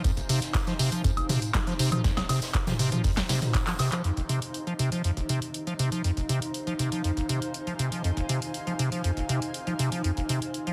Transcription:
Already playing: D#4 C5 F5 G#5
0.04 F2, kick, closed hi-hat, tambourine
0.17 F1, closed hi-hat, tambourine
0.29 C3, open hi-hat, tambourine
0.42 snare, closed hi-hat, tambourine
0.54 kick, snare, clap, closed hi-hat, tambourine
0.67 F3, snare, closed hi-hat, tambourine
0.79 C3, open hi-hat, tambourine
0.92 F3, closed hi-hat, tambourine
1.04 F2, kick, closed hi-hat, tambourine
1.17 F1, closed hi-hat, tambourine, high woodblock
1.29 C3, mid tom, open hi-hat, tambourine
1.42 closed hi-hat, tambourine
1.54 kick, snare, clap, closed hi-hat, tambourine
1.67 F3, snare, closed hi-hat, tambourine
1.79 C3, open hi-hat, tambourine
1.92 F3, closed hi-hat, mid tom, tambourine, high woodblock
2.04 F2, kick, snare, closed hi-hat, tambourine
2.17 F1, snare, closed hi-hat, tambourine, high woodblock
2.29 C3, snare, open hi-hat, tambourine, high woodblock
2.42 snare, open hi-hat, tambourine
2.54 kick, snare, clap, closed hi-hat, tambourine
2.67 F3, snare, closed hi-hat, mid tom, tambourine
2.79 C3, open hi-hat, tambourine
2.92 F3, closed hi-hat, mid tom, tambourine
3.04 F2, kick, closed hi-hat, open hi-hat, tambourine
3.17 F1, snare, clap, closed hi-hat, tambourine
3.29 C3, snare, open hi-hat, tambourine
3.41 snare, closed hi-hat, mid tom, tambourine
3.54 kick, snare, clap, closed hi-hat, tambourine
3.67 F3, snare, clap, closed hi-hat, tambourine
3.79 C3, snare, open hi-hat, tambourine, high woodblock
3.92 F3, clap, closed hi-hat, tambourine
4.04 F2 D#4, closed hi-hat
4.17 F1, closed hi-hat
4.29 C3, closed hi-hat
4.42 closed hi-hat
4.54 closed hi-hat
4.60 C5
4.67 F3, closed hi-hat
4.79 C3, closed hi-hat
4.92 F3, closed hi-hat
5.04 F2, closed hi-hat
5.17 F1 F5, closed hi-hat
5.29 C3, closed hi-hat
5.42 closed hi-hat
5.54 closed hi-hat
5.67 F3, closed hi-hat
5.79 C3, closed hi-hat
5.92 F3, closed hi-hat
6.04 F2, closed hi-hat
6.16 F1 G#5, closed hi-hat
6.29 C3, closed hi-hat
6.42 closed hi-hat
6.54 closed hi-hat
6.67 F3, closed hi-hat
6.79 C3, closed hi-hat
6.92 F3, closed hi-hat
7.04 F2, closed hi-hat
7.17 F1, closed hi-hat
7.29 C3, closed hi-hat
7.42 closed hi-hat
7.54 closed hi-hat
7.67 F3, closed hi-hat
7.79 C3, closed hi-hat
7.92 F3, closed hi-hat
8.04 F2, closed hi-hat
8.17 F1, closed hi-hat
8.29 C3, closed hi-hat
8.42 closed hi-hat
8.54 closed hi-hat
8.67 F3, closed hi-hat
8.79 C3, closed hi-hat
8.92 F3, closed hi-hat
9.04 F2, closed hi-hat
9.17 F1, closed hi-hat
9.29 C3, closed hi-hat
9.42 closed hi-hat
9.54 closed hi-hat
9.67 F3, closed hi-hat
9.79 C3, closed hi-hat
9.92 F3, closed hi-hat
10.04 F2, closed hi-hat
10.17 F1, closed hi-hat
10.29 C3, closed hi-hat
10.42 closed hi-hat
10.54 closed hi-hat
10.67 F3, closed hi-hat

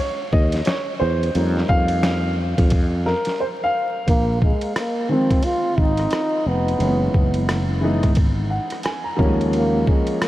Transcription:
0.00 C#5
0.32 D#2 D#5, kick
0.52 snare, ride
0.65 C#5, snare, hi-hat pedal, ride
0.99 E2 C5
1.23 ride
1.35 F2 G3 A#3 D#4, ride
1.57 snare
1.69 F2 F5, kick
1.88 ride
2.03 snare, hi-hat pedal, ride
2.58 F2, kick, ride
2.70 kick, ride
3.06 A#4, snare
3.25 snare, ride
3.40 C5
3.64 F5
4.07 A#1 A#3, kick, ride
4.41 G#3, kick
4.61 ride
4.76 A#3, cross-stick, hi-hat pedal, ride
5.09 D#3 F3 G#3 C4
5.31 kick, cross-stick, ride
5.43 F4, ride
5.78 G#1 D#4, kick
5.97 cross-stick, ride
6.11 cross-stick, hi-hat pedal, ride
6.46 F1 B3
6.68 ride
6.79 F#1 E3 G#3 A#3 C#4, ride
6.87 B3
7.14 F#1, kick
7.34 ride
7.49 cross-stick, hi-hat pedal, ride
7.81 E3 G#3 B3 D#4
8.03 G#1, kick, cross-stick, ride
8.15 kick, ride
8.50 F#5
8.70 cross-stick, ride
8.83 G#5, cross-stick, hi-hat pedal, ride
9.04 A#5
9.17 D#2 F3 G3 A#3 C#4, kick
9.24 G#3
9.41 ride
9.53 A#3, ride
9.87 G#3, kick
10.07 ride
10.22 A#3, cross-stick, hi-hat pedal, ride

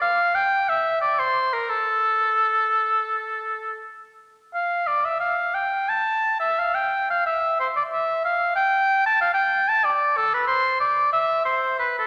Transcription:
0.01 F5
0.35 G5
0.69 E5
1.01 D5
1.19 C5
1.53 A#4
1.70 A4
4.54 F5
4.87 D5
5.05 E5
5.20 F5
5.54 G5
5.89 A5
6.40 E5
6.59 F5
6.75 G5
7.10 F5
7.26 E5
7.60 C5
7.76 D5
7.92 E5
8.25 F5
8.56 G5
9.06 A5
9.21 F5
9.34 G5
9.68 A5
9.85 D5
10.17 A4
10.34 B4
10.47 C5
10.80 D5
11.13 E5
11.45 C5
11.79 B4
11.99 A4

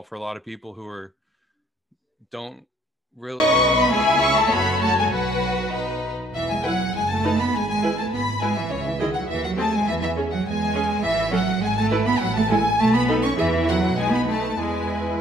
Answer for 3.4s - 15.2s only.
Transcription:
Already playing: B1 C#4 D#4 B4 D#5 C#6
3.76 B3 B5
3.91 C#2 G#3 E4 G#4 E5 G#5
4.21 C#4 C#6
4.36 A3 A5
4.51 F#1 B3 F#4 A4 C#5 B5
4.81 A3 A5
4.96 G#3 G#5
5.12 B1 F#3 F#4 B4 F#5
5.73 B1 D#4 B4
6.34 E1 E3 E5
6.50 G#3 G#5
6.64 F#3 E4 B4 F#5
6.94 F#1 G#3 G#5
7.10 A3 A5
7.24 D#4 B4
7.39 B3 B5
7.54 G#1 G#3 G#5
7.68 G#3 G#5
7.83 E4 B4
7.98 A3 A5
8.12 G#1 B3 B5
8.41 G#3 E4 B4 G#5
8.56 E3 E5
8.71 C#2 C#3 C#5
8.84 E3 E5
8.99 D#3 E4 G#4 D#5
9.14 F#3 F#5
9.28 D#2 E3 E5
9.44 F#3 F#5
9.58 A3 C4 G#4 A5
9.72 G#3 G#5
9.86 E2 E3 E5
10.01 E3 E5
10.17 C#4 G#4
10.30 F#3 F#5
10.45 E2 G#3 G#5
10.75 C#4 G#4
11.03 A1 E3 E5
11.33 F#3 C#4 A4 F#5
11.62 G#1 G#3 G#5
11.77 A3 A5
11.92 E4 B4
12.06 B3 B5
12.21 A1 F#3 F#5
12.35 A3 A5
12.50 G#3 E4 A4 G#5
12.79 B1 A3 A5
12.94 B3 B5
13.08 D#4 A4
13.24 C#4 C#6
13.38 E2 E3 E4 G#4 E5
13.68 F#3 A4 F#5
13.97 B1 G#3 D#4 B4 G#5
14.13 B3 B5
14.28 A3 A5
14.58 E2 G#3 E4 B4 G#5

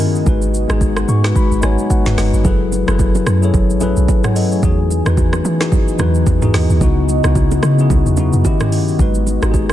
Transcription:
Already playing: D#3 C#4 E4 G#4 A#4
0.00 open hi-hat, shaker
0.15 shaker
0.25 G#1 G#3 B3 D#4 F#4 B4, kick, shaker
0.42 shaker
0.54 shaker
0.68 G#1 G#3 D#4 F#4 G#4, cross-stick, shaker
0.81 kick, shaker
0.97 cross-stick, shaker
1.08 G#2 C#6, shaker
1.23 G#3 D#4 F#4 B4, cross-stick, snare, shaker
1.36 B5, kick, shaker
1.51 G#1, shaker
1.61 G#1 G#3 D#4 F#4 C#5 G#5, cross-stick, shaker
1.78 shaker
1.90 F#5, kick, shaker
2.05 F#1 G#3 D#4 F#4 B4, snare, mid tom, shaker
2.18 F#1 D#5, cross-stick, snare, open hi-hat, shaker
2.33 G#1, shaker
2.43 F#1 F#3 A3 C#4 E4 G#4 A4 B4 G#5, kick, low conga, shaker
2.72 low bongo, shaker
2.86 F#1 F#3 E4 G#4 A4 B4, cross-stick, shaker
2.99 kick, high bongo, shaker
3.15 high bongo, low bongo, shaker
3.27 F#2, cross-stick, shaker
3.41 F#3 E4 G#4 A4 C#5, shaker
3.54 F#1, kick, low conga, shaker
3.70 A1, shaker
3.80 F#3 E4 G#4 A4 B4, low bongo, low conga, shaker
3.97 B1, shaker
4.08 kick, high bongo, shaker
4.24 C#5 F#5, cross-stick, mid tom, low bongo, shaker
4.36 A4 D#5, open hi-hat, high bongo, shaker
4.52 G#4 C#5, shaker
4.61 E2 E3 B3 D#4 F#4 G#4 D#5, kick, low conga, shaker
4.90 low bongo, shaker
5.05 E2 E3 D#4 F#4 B4, cross-stick, shaker
5.17 kick, high bongo, shaker
5.33 cross-stick, high bongo, low bongo, shaker
5.45 E3, shaker
5.59 E3 D#4 F#4 G#4, cross-stick, snare, shaker
5.72 kick, low conga, shaker
5.88 shaker
5.98 E2 E3 D#4 F#4 B4, cross-stick, low bongo, low conga, shaker
6.15 shaker
6.26 E2, kick, high bongo, shaker
6.41 E3 D#4 F#4 G#4, mid tom, low bongo, shaker
6.54 D#2, cross-stick, snare, open hi-hat, high bongo, shaker
6.70 D#2, shaker
6.80 C#2 C#3 G#3 B3 D#4 E4 F#4, kick, low conga, shaker
7.09 low bongo, shaker
7.23 C#2 C#3 B3 D#4 E4 F#4, cross-stick, shaker
7.35 kick, high bongo, shaker
7.51 high bongo, low bongo, shaker
7.63 C#3, cross-stick, shaker
7.77 C#3 B3 D#4 E4 G#4, shaker
7.90 C#2, kick, low conga, shaker
8.06 E2, shaker
8.16 C#3 B3 D#4 E4 F#4, low bongo, low conga, shaker
8.33 F#2, shaker
8.43 D#3 C#4 E4 G4, kick, high bongo, shaker
8.59 D#3 C#4 E4 G4, cross-stick, mid tom, low bongo, shaker
8.72 open hi-hat, high bongo, shaker
8.88 shaker
8.98 G#1 G#3 B3 D#4 F#4 B4, kick, low conga, shaker
9.15 shaker
9.27 low bongo, shaker
9.41 G#1 G#3 D#4 F#4 G4, cross-stick, shaker
9.51 G#4, kick, high bongo, shaker

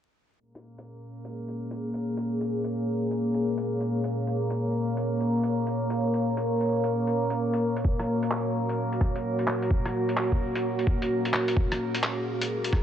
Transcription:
0.39 A#3 G#4 A#4 C#5
0.55 closed hi-hat
0.78 closed hi-hat
1.25 closed hi-hat
1.48 closed hi-hat
1.71 closed hi-hat
1.94 closed hi-hat
2.17 closed hi-hat
2.41 closed hi-hat
2.64 closed hi-hat
3.11 closed hi-hat
3.34 closed hi-hat
3.58 closed hi-hat
3.81 closed hi-hat
4.04 closed hi-hat
4.11 A#4
4.27 closed hi-hat
4.50 closed hi-hat
4.97 closed hi-hat
5.21 closed hi-hat
5.43 closed hi-hat
5.67 closed hi-hat
5.90 closed hi-hat
6.14 closed hi-hat
6.37 closed hi-hat
6.61 closed hi-hat
6.84 closed hi-hat
7.07 closed hi-hat
7.30 closed hi-hat
7.54 closed hi-hat
7.77 closed hi-hat
7.85 F#4, kick
8.00 cross-stick, closed hi-hat
8.23 closed hi-hat
8.31 clap
8.69 closed hi-hat
8.92 closed hi-hat
9.01 kick, cross-stick
9.16 closed hi-hat
9.39 closed hi-hat
9.48 clap
9.62 closed hi-hat
9.71 kick
9.86 cross-stick, closed hi-hat
10.09 closed hi-hat
10.17 clap
10.32 kick
10.55 closed hi-hat
10.79 closed hi-hat
10.87 kick
11.02 closed hi-hat
11.25 closed hi-hat
11.34 clap
11.48 closed hi-hat
11.57 G#4, kick
11.72 cross-stick, closed hi-hat
11.94 closed hi-hat
12.03 clap
12.41 closed hi-hat
12.64 closed hi-hat
12.73 kick, cross-stick

